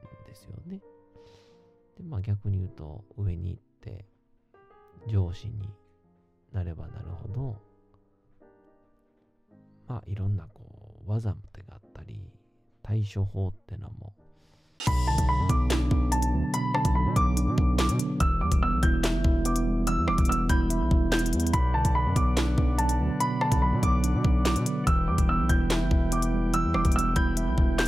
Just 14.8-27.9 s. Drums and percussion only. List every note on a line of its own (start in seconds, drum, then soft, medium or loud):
14.87 kick loud
14.87 closed hi-hat medium
14.87 crash loud
15.18 kick medium
15.18 closed hi-hat medium
15.49 kick medium
15.49 closed hi-hat medium
15.70 snare loud
15.70 clap loud
15.70 closed hi-hat medium
15.91 kick loud
16.12 closed hi-hat medium
16.22 closed hi-hat medium
16.54 closed hi-hat medium
16.75 cross-stick loud
16.85 kick medium
16.85 closed hi-hat medium
17.16 kick loud
17.16 closed hi-hat medium
17.37 closed hi-hat medium
17.58 kick loud
17.79 snare loud
17.79 clap loud
17.79 closed hi-hat medium
17.89 closed hi-hat medium
17.99 closed hi-hat medium
18.20 kick loud
18.20 closed hi-hat medium
18.52 kick loud
18.52 closed hi-hat medium
18.83 kick loud
18.83 closed hi-hat medium
19.04 snare loud
19.04 clap loud
19.04 closed hi-hat medium
19.24 kick loud
19.45 closed hi-hat medium
19.56 closed hi-hat medium
19.87 closed hi-hat medium
20.08 cross-stick loud
20.18 kick medium
20.18 closed hi-hat soft
20.25 closed hi-hat medium
20.32 closed hi-hat medium
20.49 kick medium
20.49 closed hi-hat medium
20.70 closed hi-hat medium
20.91 kick loud
21.12 snare loud
21.12 clap loud
21.12 closed hi-hat medium
21.19 closed hi-hat medium
21.26 closed hi-hat medium
21.33 closed hi-hat medium
21.40 closed hi-hat medium
21.47 closed hi-hat medium
21.54 kick loud
21.54 closed hi-hat medium
21.85 kick loud
21.85 closed hi-hat medium
22.16 kick loud
22.16 closed hi-hat medium
22.37 snare loud
22.37 clap loud
22.37 closed hi-hat medium
22.58 kick loud
22.79 closed hi-hat medium
22.89 closed hi-hat medium
23.20 closed hi-hat medium
23.41 cross-stick loud
23.52 kick medium
23.52 closed hi-hat medium
23.83 kick loud
23.83 closed hi-hat medium
24.04 closed hi-hat medium
24.25 kick loud
24.45 snare loud
24.45 clap medium
24.45 closed hi-hat medium
24.56 closed hi-hat medium
24.66 closed hi-hat loud
24.87 kick loud
24.87 closed hi-hat medium
25.18 kick medium
25.18 closed hi-hat medium
25.49 kick medium
25.49 closed hi-hat medium
25.70 snare loud
25.70 clap loud
25.70 closed hi-hat medium
25.91 kick loud
26.12 closed hi-hat medium
26.22 closed hi-hat medium
26.54 closed hi-hat medium
26.74 cross-stick loud
26.85 kick medium
26.85 closed hi-hat soft
26.92 closed hi-hat medium
26.99 closed hi-hat medium
27.16 kick loud
27.16 closed hi-hat medium
27.37 closed hi-hat medium
27.58 kick loud
27.79 snare loud
27.79 clap medium
27.79 closed hi-hat medium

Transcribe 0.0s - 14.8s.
ですよね。で、まあ逆に言うと上に行って上司になればなるほど、まあいろんなこう技も手があったり対処法ってのも